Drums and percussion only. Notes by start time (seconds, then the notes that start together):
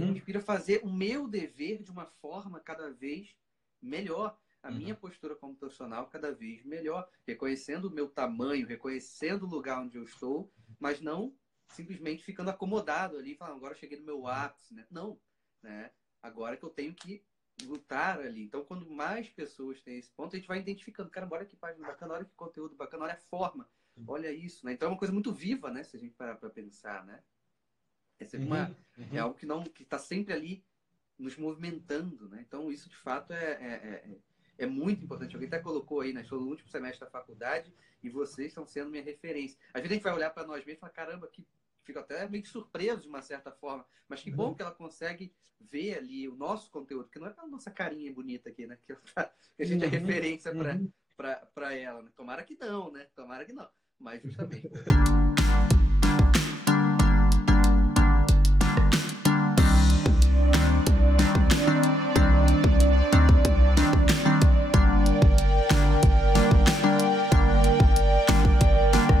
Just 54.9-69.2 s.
54.90 kick
55.06 closed hi-hat
55.38 snare, clap, closed hi-hat
55.70 kick, closed hi-hat
56.03 snare, closed hi-hat
56.19 kick
56.35 snare, clap, closed hi-hat
56.67 closed hi-hat
57.00 closed hi-hat
57.32 closed hi-hat
57.64 closed hi-hat
57.96 closed hi-hat
58.29 closed hi-hat
58.45 closed hi-hat
58.61 snare, closed hi-hat
58.77 cross-stick
58.93 snare, clap, closed hi-hat
59.09 closed hi-hat
59.25 closed hi-hat
59.58 kick, closed hi-hat, crash
59.90 closed hi-hat
60.06 kick
60.22 closed hi-hat
60.54 snare, clap, closed hi-hat
60.87 kick, closed hi-hat
61.19 snare, closed hi-hat
61.35 kick
61.51 snare, clap, closed hi-hat
61.83 closed hi-hat
62.16 kick, closed hi-hat
62.48 closed hi-hat
62.64 kick
62.80 closed hi-hat
63.13 closed hi-hat
63.29 kick
63.45 kick, closed hi-hat
63.77 snare, closed hi-hat
63.93 kick
64.09 snare, clap, closed hi-hat
64.42 kick, closed hi-hat
64.74 kick, closed hi-hat
65.06 closed hi-hat
65.22 kick
65.38 closed hi-hat
65.70 snare, clap, closed hi-hat
66.03 kick, closed hi-hat
66.35 snare, closed hi-hat
66.51 kick
66.67 snare, clap, closed hi-hat
67.00 closed hi-hat
67.32 kick, closed hi-hat
67.64 closed hi-hat
67.80 kick
67.96 closed hi-hat
68.28 snare, clap, closed hi-hat
68.45 kick
68.61 kick, closed hi-hat
68.93 snare, closed hi-hat
69.09 kick, cross-stick